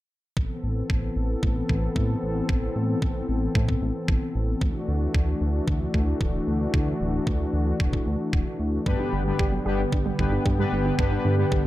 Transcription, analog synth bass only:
0, 0, Header, 1, 2, 480
1, 0, Start_track
1, 0, Tempo, 530973
1, 332, Time_signature, 4, 2, 24, 8
1, 10545, End_track
2, 0, Start_track
2, 0, Title_t, "Analog synth bass"
2, 0, Program_c, 0, 38
2, 332, Note_on_c, 0, 33, 95
2, 420, Note_off_c, 0, 33, 0
2, 572, Note_on_c, 0, 33, 76
2, 749, Note_off_c, 0, 33, 0
2, 812, Note_on_c, 0, 33, 78
2, 989, Note_off_c, 0, 33, 0
2, 1050, Note_on_c, 0, 33, 89
2, 1228, Note_off_c, 0, 33, 0
2, 1292, Note_on_c, 0, 33, 98
2, 1469, Note_off_c, 0, 33, 0
2, 1531, Note_on_c, 0, 33, 96
2, 1709, Note_off_c, 0, 33, 0
2, 1771, Note_on_c, 0, 45, 90
2, 1949, Note_off_c, 0, 45, 0
2, 2012, Note_on_c, 0, 33, 83
2, 2189, Note_off_c, 0, 33, 0
2, 2251, Note_on_c, 0, 33, 80
2, 2429, Note_off_c, 0, 33, 0
2, 2492, Note_on_c, 0, 45, 91
2, 2669, Note_off_c, 0, 45, 0
2, 2731, Note_on_c, 0, 33, 99
2, 2909, Note_off_c, 0, 33, 0
2, 2974, Note_on_c, 0, 33, 86
2, 3150, Note_off_c, 0, 33, 0
2, 3211, Note_on_c, 0, 45, 95
2, 3389, Note_off_c, 0, 45, 0
2, 3453, Note_on_c, 0, 33, 102
2, 3541, Note_off_c, 0, 33, 0
2, 3692, Note_on_c, 0, 33, 75
2, 3780, Note_off_c, 0, 33, 0
2, 3936, Note_on_c, 0, 33, 86
2, 4111, Note_off_c, 0, 33, 0
2, 4171, Note_on_c, 0, 38, 93
2, 4260, Note_off_c, 0, 38, 0
2, 4413, Note_on_c, 0, 38, 80
2, 4590, Note_off_c, 0, 38, 0
2, 4650, Note_on_c, 0, 38, 80
2, 4828, Note_off_c, 0, 38, 0
2, 4892, Note_on_c, 0, 38, 92
2, 5069, Note_off_c, 0, 38, 0
2, 5130, Note_on_c, 0, 38, 103
2, 5308, Note_off_c, 0, 38, 0
2, 5371, Note_on_c, 0, 38, 95
2, 5548, Note_off_c, 0, 38, 0
2, 5611, Note_on_c, 0, 26, 85
2, 5788, Note_off_c, 0, 26, 0
2, 5853, Note_on_c, 0, 38, 85
2, 6030, Note_off_c, 0, 38, 0
2, 6092, Note_on_c, 0, 38, 80
2, 6269, Note_off_c, 0, 38, 0
2, 6330, Note_on_c, 0, 26, 90
2, 6508, Note_off_c, 0, 26, 0
2, 6571, Note_on_c, 0, 38, 94
2, 6749, Note_off_c, 0, 38, 0
2, 6810, Note_on_c, 0, 38, 86
2, 6988, Note_off_c, 0, 38, 0
2, 7052, Note_on_c, 0, 26, 94
2, 7229, Note_off_c, 0, 26, 0
2, 7290, Note_on_c, 0, 38, 99
2, 7380, Note_off_c, 0, 38, 0
2, 7531, Note_on_c, 0, 26, 84
2, 7620, Note_off_c, 0, 26, 0
2, 7770, Note_on_c, 0, 38, 88
2, 7948, Note_off_c, 0, 38, 0
2, 8011, Note_on_c, 0, 31, 94
2, 8100, Note_off_c, 0, 31, 0
2, 8251, Note_on_c, 0, 31, 78
2, 8428, Note_off_c, 0, 31, 0
2, 8492, Note_on_c, 0, 31, 79
2, 8669, Note_off_c, 0, 31, 0
2, 8731, Note_on_c, 0, 31, 87
2, 8908, Note_off_c, 0, 31, 0
2, 8972, Note_on_c, 0, 31, 98
2, 9149, Note_off_c, 0, 31, 0
2, 9212, Note_on_c, 0, 31, 94
2, 9389, Note_off_c, 0, 31, 0
2, 9453, Note_on_c, 0, 43, 90
2, 9629, Note_off_c, 0, 43, 0
2, 9694, Note_on_c, 0, 31, 84
2, 9870, Note_off_c, 0, 31, 0
2, 9933, Note_on_c, 0, 31, 81
2, 10110, Note_off_c, 0, 31, 0
2, 10171, Note_on_c, 0, 43, 91
2, 10349, Note_off_c, 0, 43, 0
2, 10412, Note_on_c, 0, 31, 96
2, 10545, Note_off_c, 0, 31, 0
2, 10545, End_track
0, 0, End_of_file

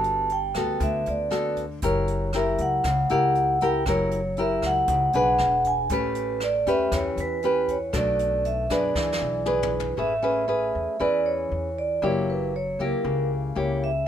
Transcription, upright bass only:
0, 0, Header, 1, 2, 480
1, 0, Start_track
1, 0, Tempo, 509771
1, 1721, Time_signature, 4, 2, 24, 8
1, 13254, End_track
2, 0, Start_track
2, 0, Title_t, "Upright bass"
2, 0, Program_c, 0, 32
2, 0, Note_on_c, 0, 31, 97
2, 482, Note_off_c, 0, 31, 0
2, 520, Note_on_c, 0, 38, 79
2, 744, Note_off_c, 0, 38, 0
2, 754, Note_on_c, 0, 38, 96
2, 981, Note_off_c, 0, 38, 0
2, 1010, Note_on_c, 0, 38, 87
2, 1688, Note_off_c, 0, 38, 0
2, 1719, Note_on_c, 0, 30, 95
2, 2401, Note_off_c, 0, 30, 0
2, 2436, Note_on_c, 0, 37, 75
2, 2661, Note_off_c, 0, 37, 0
2, 2678, Note_on_c, 0, 37, 94
2, 2902, Note_off_c, 0, 37, 0
2, 2925, Note_on_c, 0, 37, 93
2, 3604, Note_off_c, 0, 37, 0
2, 3633, Note_on_c, 0, 30, 94
2, 4318, Note_off_c, 0, 30, 0
2, 4353, Note_on_c, 0, 37, 74
2, 4578, Note_off_c, 0, 37, 0
2, 4595, Note_on_c, 0, 37, 97
2, 4819, Note_off_c, 0, 37, 0
2, 4840, Note_on_c, 0, 35, 90
2, 5062, Note_off_c, 0, 35, 0
2, 5082, Note_on_c, 0, 28, 97
2, 5525, Note_off_c, 0, 28, 0
2, 5555, Note_on_c, 0, 33, 94
2, 6237, Note_off_c, 0, 33, 0
2, 6276, Note_on_c, 0, 40, 81
2, 6499, Note_off_c, 0, 40, 0
2, 6514, Note_on_c, 0, 40, 100
2, 6738, Note_off_c, 0, 40, 0
2, 6752, Note_on_c, 0, 40, 88
2, 7436, Note_off_c, 0, 40, 0
2, 7472, Note_on_c, 0, 35, 100
2, 8156, Note_off_c, 0, 35, 0
2, 8191, Note_on_c, 0, 42, 77
2, 8416, Note_off_c, 0, 42, 0
2, 8433, Note_on_c, 0, 40, 95
2, 8657, Note_off_c, 0, 40, 0
2, 8679, Note_on_c, 0, 35, 87
2, 9359, Note_off_c, 0, 35, 0
2, 9390, Note_on_c, 0, 33, 89
2, 10075, Note_off_c, 0, 33, 0
2, 10122, Note_on_c, 0, 40, 72
2, 10230, Note_off_c, 0, 40, 0
2, 10361, Note_on_c, 0, 40, 92
2, 10805, Note_off_c, 0, 40, 0
2, 10841, Note_on_c, 0, 40, 83
2, 11285, Note_off_c, 0, 40, 0
2, 11318, Note_on_c, 0, 30, 95
2, 12001, Note_off_c, 0, 30, 0
2, 12044, Note_on_c, 0, 37, 76
2, 12152, Note_off_c, 0, 37, 0
2, 12282, Note_on_c, 0, 37, 92
2, 12727, Note_off_c, 0, 37, 0
2, 12771, Note_on_c, 0, 37, 84
2, 13212, Note_off_c, 0, 37, 0
2, 13254, End_track
0, 0, End_of_file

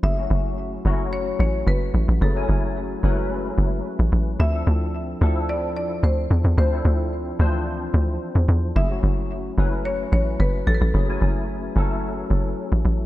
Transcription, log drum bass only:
0, 0, Header, 1, 2, 480
1, 0, Start_track
1, 0, Tempo, 545455
1, 27, Time_signature, 4, 2, 24, 8
1, 11488, End_track
2, 0, Start_track
2, 0, Title_t, "Log drum bass"
2, 0, Program_c, 0, 39
2, 28, Note_on_c, 0, 30, 112
2, 238, Note_off_c, 0, 30, 0
2, 268, Note_on_c, 0, 30, 107
2, 688, Note_off_c, 0, 30, 0
2, 749, Note_on_c, 0, 30, 99
2, 1169, Note_off_c, 0, 30, 0
2, 1227, Note_on_c, 0, 33, 92
2, 1437, Note_off_c, 0, 33, 0
2, 1467, Note_on_c, 0, 30, 104
2, 1677, Note_off_c, 0, 30, 0
2, 1707, Note_on_c, 0, 33, 85
2, 1817, Note_off_c, 0, 33, 0
2, 1834, Note_on_c, 0, 33, 98
2, 1934, Note_off_c, 0, 33, 0
2, 1948, Note_on_c, 0, 30, 115
2, 2158, Note_off_c, 0, 30, 0
2, 2190, Note_on_c, 0, 30, 101
2, 2609, Note_off_c, 0, 30, 0
2, 2669, Note_on_c, 0, 30, 100
2, 3089, Note_off_c, 0, 30, 0
2, 3149, Note_on_c, 0, 30, 95
2, 3358, Note_off_c, 0, 30, 0
2, 3513, Note_on_c, 0, 33, 91
2, 3614, Note_off_c, 0, 33, 0
2, 3628, Note_on_c, 0, 33, 93
2, 3838, Note_off_c, 0, 33, 0
2, 3869, Note_on_c, 0, 38, 113
2, 4078, Note_off_c, 0, 38, 0
2, 4109, Note_on_c, 0, 38, 98
2, 4529, Note_off_c, 0, 38, 0
2, 4588, Note_on_c, 0, 38, 102
2, 5068, Note_on_c, 0, 40, 96
2, 5081, Note_off_c, 0, 38, 0
2, 5278, Note_off_c, 0, 40, 0
2, 5308, Note_on_c, 0, 38, 102
2, 5518, Note_off_c, 0, 38, 0
2, 5549, Note_on_c, 0, 40, 96
2, 5658, Note_off_c, 0, 40, 0
2, 5671, Note_on_c, 0, 40, 94
2, 5773, Note_off_c, 0, 40, 0
2, 5787, Note_on_c, 0, 38, 107
2, 5998, Note_off_c, 0, 38, 0
2, 6027, Note_on_c, 0, 38, 101
2, 6448, Note_off_c, 0, 38, 0
2, 6508, Note_on_c, 0, 38, 101
2, 6928, Note_off_c, 0, 38, 0
2, 6986, Note_on_c, 0, 38, 97
2, 7197, Note_off_c, 0, 38, 0
2, 7351, Note_on_c, 0, 40, 87
2, 7452, Note_off_c, 0, 40, 0
2, 7467, Note_on_c, 0, 40, 99
2, 7677, Note_off_c, 0, 40, 0
2, 7707, Note_on_c, 0, 30, 106
2, 7917, Note_off_c, 0, 30, 0
2, 7947, Note_on_c, 0, 30, 105
2, 8368, Note_off_c, 0, 30, 0
2, 8428, Note_on_c, 0, 30, 101
2, 8848, Note_off_c, 0, 30, 0
2, 8908, Note_on_c, 0, 33, 95
2, 9118, Note_off_c, 0, 33, 0
2, 9149, Note_on_c, 0, 30, 103
2, 9358, Note_off_c, 0, 30, 0
2, 9389, Note_on_c, 0, 33, 86
2, 9497, Note_off_c, 0, 33, 0
2, 9514, Note_on_c, 0, 33, 96
2, 9614, Note_off_c, 0, 33, 0
2, 9629, Note_on_c, 0, 30, 113
2, 9838, Note_off_c, 0, 30, 0
2, 9869, Note_on_c, 0, 30, 106
2, 10289, Note_off_c, 0, 30, 0
2, 10348, Note_on_c, 0, 30, 105
2, 10768, Note_off_c, 0, 30, 0
2, 10828, Note_on_c, 0, 30, 95
2, 11038, Note_off_c, 0, 30, 0
2, 11193, Note_on_c, 0, 33, 92
2, 11294, Note_off_c, 0, 33, 0
2, 11307, Note_on_c, 0, 33, 94
2, 11488, Note_off_c, 0, 33, 0
2, 11488, End_track
0, 0, End_of_file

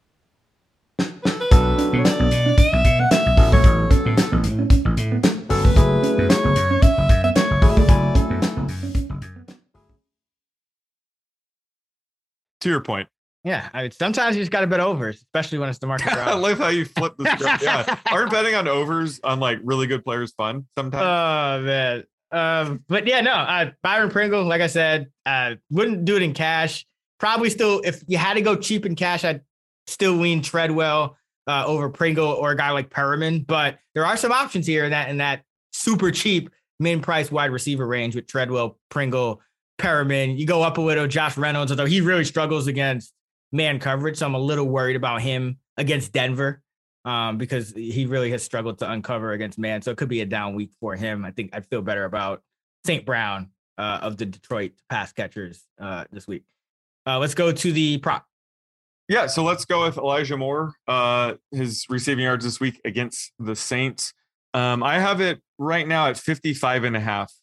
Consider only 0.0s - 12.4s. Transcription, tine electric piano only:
0, 0, Header, 1, 2, 480
1, 0, Start_track
1, 0, Tempo, 530973
1, 1370, Time_signature, 4, 2, 24, 8
1, 11248, End_track
2, 0, Start_track
2, 0, Title_t, "Tine electric piano"
2, 0, Program_c, 0, 4
2, 1365, Note_on_c, 0, 54, 97
2, 1368, Note_on_c, 0, 59, 83
2, 1370, Note_on_c, 0, 62, 82
2, 1373, Note_on_c, 0, 69, 98
2, 2067, Note_off_c, 0, 54, 0
2, 2068, Note_off_c, 0, 59, 0
2, 2069, Note_off_c, 0, 62, 0
2, 2070, Note_off_c, 0, 69, 0
2, 3047, Note_on_c, 0, 54, 76
2, 3049, Note_on_c, 0, 59, 68
2, 3051, Note_on_c, 0, 61, 70
2, 3054, Note_on_c, 0, 69, 83
2, 3822, Note_off_c, 0, 54, 0
2, 3823, Note_off_c, 0, 59, 0
2, 3824, Note_off_c, 0, 61, 0
2, 3826, Note_off_c, 0, 69, 0
2, 4967, Note_on_c, 0, 54, 76
2, 4970, Note_on_c, 0, 59, 70
2, 4971, Note_on_c, 0, 61, 70
2, 4974, Note_on_c, 0, 69, 87
2, 5150, Note_off_c, 0, 54, 0
2, 5152, Note_off_c, 0, 59, 0
2, 5153, Note_off_c, 0, 61, 0
2, 5154, Note_off_c, 0, 69, 0
2, 5205, Note_on_c, 0, 54, 74
2, 5207, Note_on_c, 0, 57, 75
2, 5210, Note_on_c, 0, 64, 72
2, 5213, Note_on_c, 0, 68, 87
2, 5906, Note_off_c, 0, 54, 0
2, 5907, Note_off_c, 0, 57, 0
2, 5909, Note_off_c, 0, 64, 0
2, 5910, Note_off_c, 0, 68, 0
2, 6884, Note_on_c, 0, 54, 73
2, 6887, Note_on_c, 0, 57, 68
2, 6888, Note_on_c, 0, 64, 72
2, 6891, Note_on_c, 0, 68, 81
2, 7069, Note_off_c, 0, 54, 0
2, 7070, Note_off_c, 0, 57, 0
2, 7071, Note_off_c, 0, 64, 0
2, 7072, Note_off_c, 0, 68, 0
2, 7126, Note_on_c, 0, 54, 74
2, 7128, Note_on_c, 0, 57, 71
2, 7130, Note_on_c, 0, 64, 74
2, 7133, Note_on_c, 0, 80, 87
2, 7827, Note_off_c, 0, 54, 0
2, 7828, Note_off_c, 0, 57, 0
2, 7829, Note_off_c, 0, 64, 0
2, 7830, Note_off_c, 0, 80, 0
2, 8805, Note_on_c, 0, 54, 83
2, 8808, Note_on_c, 0, 57, 81
2, 8810, Note_on_c, 0, 64, 78
2, 8812, Note_on_c, 0, 68, 93
2, 8989, Note_off_c, 0, 54, 0
2, 8991, Note_off_c, 0, 57, 0
2, 8992, Note_off_c, 0, 64, 0
2, 8993, Note_off_c, 0, 68, 0
2, 11248, End_track
0, 0, End_of_file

